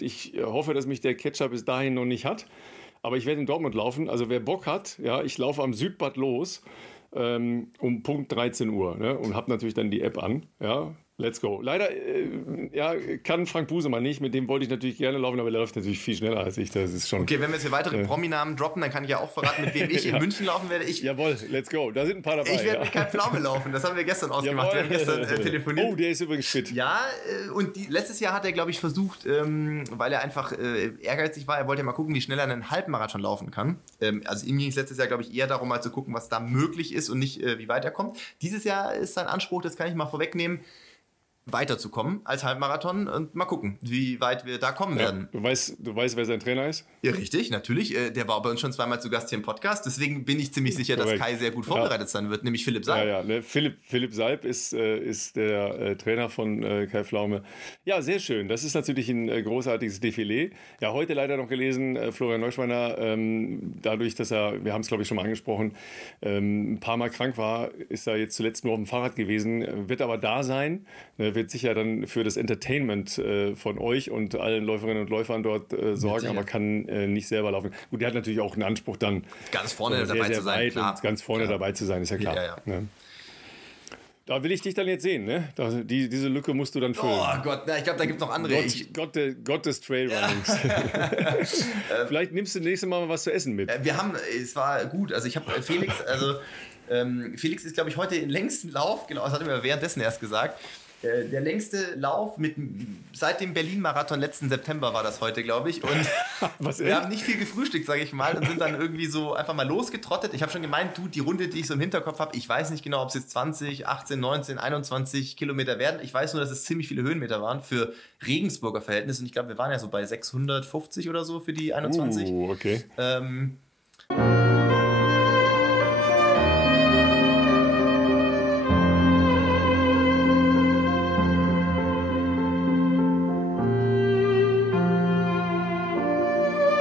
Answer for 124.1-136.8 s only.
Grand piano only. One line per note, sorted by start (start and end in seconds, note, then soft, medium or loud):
124.10 124.20 A#3 medium
124.10 124.20 C#4 soft
124.10 124.21 F4 medium
124.17 126.31 A#1 medium
124.17 126.32 A#2 medium
124.47 124.90 D4 medium
124.73 125.17 A#4 medium
125.01 125.44 D4 soft
125.27 125.70 A#4 medium
125.54 125.97 D4 medium
125.82 126.25 A#4 medium
126.09 126.36 F4 medium
126.36 128.65 D#2 medium
126.65 127.10 C4 medium
126.92 127.37 G4 medium
127.21 127.67 C4 medium
127.51 127.96 G4 medium
127.79 128.26 C4 soft
128.08 128.56 G4 medium
128.39 128.69 C4 soft
128.69 131.12 F1 medium
128.69 131.13 F2 medium
129.02 129.51 C4 soft
129.34 129.82 A#4 soft
129.64 130.12 C4 soft
129.95 130.44 A#4 soft
130.25 130.74 C4 soft
130.56 131.05 A#4 soft
130.87 131.17 F4 soft
131.17 133.54 F2 medium
131.48 131.96 C4 soft
131.78 132.25 A4 soft
132.09 132.56 C4 soft
132.38 132.86 A4 soft
132.67 133.16 C4 soft
132.98 133.46 A4 soft
133.28 133.57 F4 soft
133.58 136.80 A#2 medium
134.73 136.66 F3 soft
135.96 136.80 A#3 soft
135.96 136.80 D4 soft
135.96 136.80 F4 soft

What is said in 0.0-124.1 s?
Ich äh, hoffe, dass mich der Catcher bis dahin noch nicht hat. Aber ich werde in Dortmund laufen. Also wer Bock hat, ja, ich laufe am Südbad los ähm, um Punkt 13 Uhr ne, und habe natürlich dann die App an. Ja, Let's go. Leider äh, ja, kann Frank Busemann nicht, mit dem wollte ich natürlich gerne laufen, aber er läuft natürlich viel schneller als ich. Das ist schon. Okay, wenn wir jetzt hier weitere äh, Prominamen droppen, dann kann ich ja auch verraten, mit wem ich ja. in München laufen werde. Ich, Jawohl, let's go. Da sind ein paar dabei. Ich werde ja. mit kein Pflaume laufen, das haben wir gestern ausgemacht. Jawohl. Wir haben gestern äh, telefoniert. Oh, der ist übrigens fit. Ja, äh, und die, letztes Jahr hat er, glaube ich, versucht, ähm, weil er einfach äh, ehrgeizig war, er wollte ja mal gucken, wie schnell er einen Halbmarathon laufen kann. Ähm, also ihm ging es letztes Jahr, glaube ich, eher darum, mal zu gucken, was da möglich ist und nicht, äh, wie weit er kommt. Dieses Jahr ist sein Anspruch, das kann ich mal vorwegnehmen, weiterzukommen als Halbmarathon und mal gucken, wie weit wir da kommen ja, werden. Du weißt, du weißt, wer sein Trainer ist? Ja, richtig, natürlich. Äh, der war bei uns schon zweimal zu Gast hier im Podcast. Deswegen bin ich ziemlich sicher, dass Kai sehr gut vorbereitet sein wird, nämlich Philipp Salb. Ja, ja. Ne? Philipp, Philipp Salb ist, äh, ist der äh, Trainer von Kai Pflaume. Ja, sehr schön. Das ist natürlich ein großartiges Defilé. Ja, heute leider noch gelesen, Florian Neuschweiner, ähm, dadurch, dass er, wir haben es glaube ich schon mal angesprochen, ähm, ein paar Mal krank war, ist er jetzt zuletzt nur auf dem Fahrrad gewesen, wird aber da sein. Ne? Wird sicher dann für das Entertainment äh, von euch und allen Läuferinnen und Läufern dort äh, sorgen, aber kann äh, nicht selber laufen. Gut, der hat natürlich auch einen Anspruch dann ganz vorne sehr, dabei sehr zu sein, klar. ganz vorne klar. dabei zu sein, ist ja klar. Ja, ja. Ne? Da will ich dich dann jetzt sehen, ne? Da, die, diese Lücke musst du dann füllen. Oh Gott, na, ich glaube, da gibt es noch andere. Gott, Gott, Gott des Trailrunnings. Vielleicht nimmst du nächstes Mal was zu essen mit. Äh, wir haben, es war gut. Also ich habe äh, Felix, also ähm, Felix ist, glaube ich, heute den längsten Lauf, genau, das hat er mir währenddessen erst gesagt. Äh, der längste Lauf mit, seit dem Berlin-Marathon letzten September war das heute, glaube ich. Und wir haben nicht viel gefrühstückt, sage ich mal, und sind dann irgendwie so einfach mal losgetrottet. Ich habe schon gemeint, du, die Runde, die ich so im Hinterkopf habe, ich weiß nicht genau, ob es jetzt 20, 18, 19, 21 Kilometer werden. Ich weiß nur, dass es ziemlich viele Höhenmeter waren für Regensburger Verhältnisse. Und ich glaube, wir waren ja so bei 650 oder so für die 21. Uh, okay. Ähm,